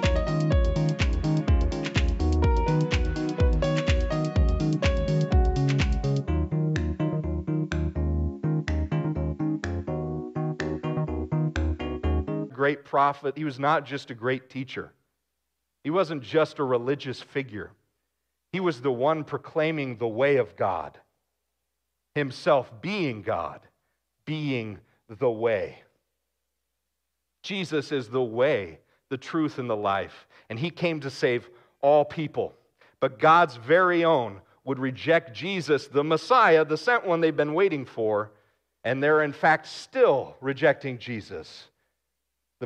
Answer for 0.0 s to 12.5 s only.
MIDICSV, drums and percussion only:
0, 0, Header, 1, 2, 480
1, 0, Start_track
1, 0, Tempo, 480000
1, 519, Time_signature, 4, 2, 24, 8
1, 12499, End_track
2, 0, Start_track
2, 0, Title_t, "Drums"
2, 39, Note_on_c, 9, 36, 125
2, 39, Note_on_c, 9, 39, 123
2, 139, Note_off_c, 9, 36, 0
2, 139, Note_off_c, 9, 39, 0
2, 164, Note_on_c, 9, 42, 59
2, 264, Note_off_c, 9, 42, 0
2, 280, Note_on_c, 9, 46, 65
2, 380, Note_off_c, 9, 46, 0
2, 404, Note_on_c, 9, 42, 76
2, 504, Note_off_c, 9, 42, 0
2, 519, Note_on_c, 9, 36, 113
2, 619, Note_off_c, 9, 36, 0
2, 646, Note_on_c, 9, 42, 63
2, 746, Note_off_c, 9, 42, 0
2, 759, Note_on_c, 9, 46, 66
2, 859, Note_off_c, 9, 46, 0
2, 887, Note_on_c, 9, 42, 87
2, 987, Note_off_c, 9, 42, 0
2, 1002, Note_on_c, 9, 36, 104
2, 1002, Note_on_c, 9, 39, 113
2, 1102, Note_off_c, 9, 36, 0
2, 1102, Note_off_c, 9, 39, 0
2, 1129, Note_on_c, 9, 42, 52
2, 1229, Note_off_c, 9, 42, 0
2, 1240, Note_on_c, 9, 46, 78
2, 1340, Note_off_c, 9, 46, 0
2, 1369, Note_on_c, 9, 42, 74
2, 1469, Note_off_c, 9, 42, 0
2, 1480, Note_on_c, 9, 36, 110
2, 1580, Note_off_c, 9, 36, 0
2, 1610, Note_on_c, 9, 42, 51
2, 1710, Note_off_c, 9, 42, 0
2, 1720, Note_on_c, 9, 46, 81
2, 1820, Note_off_c, 9, 46, 0
2, 1846, Note_on_c, 9, 39, 63
2, 1848, Note_on_c, 9, 42, 70
2, 1947, Note_off_c, 9, 39, 0
2, 1948, Note_off_c, 9, 42, 0
2, 1959, Note_on_c, 9, 36, 125
2, 1959, Note_on_c, 9, 39, 118
2, 2059, Note_off_c, 9, 36, 0
2, 2059, Note_off_c, 9, 39, 0
2, 2084, Note_on_c, 9, 42, 60
2, 2184, Note_off_c, 9, 42, 0
2, 2200, Note_on_c, 9, 46, 65
2, 2300, Note_off_c, 9, 46, 0
2, 2325, Note_on_c, 9, 42, 82
2, 2425, Note_off_c, 9, 42, 0
2, 2439, Note_on_c, 9, 36, 114
2, 2539, Note_off_c, 9, 36, 0
2, 2566, Note_on_c, 9, 42, 64
2, 2666, Note_off_c, 9, 42, 0
2, 2679, Note_on_c, 9, 46, 65
2, 2779, Note_off_c, 9, 46, 0
2, 2807, Note_on_c, 9, 42, 89
2, 2907, Note_off_c, 9, 42, 0
2, 2922, Note_on_c, 9, 36, 102
2, 2922, Note_on_c, 9, 39, 117
2, 3022, Note_off_c, 9, 36, 0
2, 3022, Note_off_c, 9, 39, 0
2, 3049, Note_on_c, 9, 42, 52
2, 3149, Note_off_c, 9, 42, 0
2, 3160, Note_on_c, 9, 46, 78
2, 3260, Note_off_c, 9, 46, 0
2, 3289, Note_on_c, 9, 42, 77
2, 3389, Note_off_c, 9, 42, 0
2, 3400, Note_on_c, 9, 36, 110
2, 3500, Note_off_c, 9, 36, 0
2, 3530, Note_on_c, 9, 42, 48
2, 3630, Note_off_c, 9, 42, 0
2, 3640, Note_on_c, 9, 46, 76
2, 3740, Note_off_c, 9, 46, 0
2, 3768, Note_on_c, 9, 39, 69
2, 3769, Note_on_c, 9, 42, 73
2, 3868, Note_off_c, 9, 39, 0
2, 3869, Note_off_c, 9, 42, 0
2, 3880, Note_on_c, 9, 36, 124
2, 3880, Note_on_c, 9, 39, 121
2, 3980, Note_off_c, 9, 36, 0
2, 3980, Note_off_c, 9, 39, 0
2, 4005, Note_on_c, 9, 42, 61
2, 4105, Note_off_c, 9, 42, 0
2, 4121, Note_on_c, 9, 46, 64
2, 4221, Note_off_c, 9, 46, 0
2, 4246, Note_on_c, 9, 42, 79
2, 4346, Note_off_c, 9, 42, 0
2, 4360, Note_on_c, 9, 36, 110
2, 4460, Note_off_c, 9, 36, 0
2, 4486, Note_on_c, 9, 42, 66
2, 4586, Note_off_c, 9, 42, 0
2, 4599, Note_on_c, 9, 46, 66
2, 4699, Note_off_c, 9, 46, 0
2, 4727, Note_on_c, 9, 42, 91
2, 4827, Note_off_c, 9, 42, 0
2, 4841, Note_on_c, 9, 39, 113
2, 4842, Note_on_c, 9, 36, 97
2, 4941, Note_off_c, 9, 39, 0
2, 4942, Note_off_c, 9, 36, 0
2, 4969, Note_on_c, 9, 42, 53
2, 5069, Note_off_c, 9, 42, 0
2, 5080, Note_on_c, 9, 46, 77
2, 5180, Note_off_c, 9, 46, 0
2, 5210, Note_on_c, 9, 42, 75
2, 5310, Note_off_c, 9, 42, 0
2, 5321, Note_on_c, 9, 36, 116
2, 5421, Note_off_c, 9, 36, 0
2, 5450, Note_on_c, 9, 42, 51
2, 5550, Note_off_c, 9, 42, 0
2, 5560, Note_on_c, 9, 46, 81
2, 5660, Note_off_c, 9, 46, 0
2, 5687, Note_on_c, 9, 39, 68
2, 5688, Note_on_c, 9, 42, 75
2, 5787, Note_off_c, 9, 39, 0
2, 5788, Note_off_c, 9, 42, 0
2, 5799, Note_on_c, 9, 36, 118
2, 5799, Note_on_c, 9, 39, 121
2, 5899, Note_off_c, 9, 36, 0
2, 5899, Note_off_c, 9, 39, 0
2, 5924, Note_on_c, 9, 42, 61
2, 6024, Note_off_c, 9, 42, 0
2, 6040, Note_on_c, 9, 46, 61
2, 6140, Note_off_c, 9, 46, 0
2, 6164, Note_on_c, 9, 42, 78
2, 6264, Note_off_c, 9, 42, 0
2, 6761, Note_on_c, 9, 26, 102
2, 6861, Note_off_c, 9, 26, 0
2, 7719, Note_on_c, 9, 26, 109
2, 7819, Note_off_c, 9, 26, 0
2, 8681, Note_on_c, 9, 26, 109
2, 8781, Note_off_c, 9, 26, 0
2, 9639, Note_on_c, 9, 26, 108
2, 9739, Note_off_c, 9, 26, 0
2, 10600, Note_on_c, 9, 26, 100
2, 10700, Note_off_c, 9, 26, 0
2, 11559, Note_on_c, 9, 26, 113
2, 11659, Note_off_c, 9, 26, 0
2, 12499, End_track
0, 0, End_of_file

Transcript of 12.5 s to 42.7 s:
great prophet, he was not just a great teacher, he wasn't just a religious figure. He was the one proclaiming the way of God, himself being God, being the way. Jesus is the way the truth, and the life. And he came to save all people. But God's very own would reject Jesus, the Messiah, the sent one they've been waiting for, and they're in fact still rejecting Jesus, the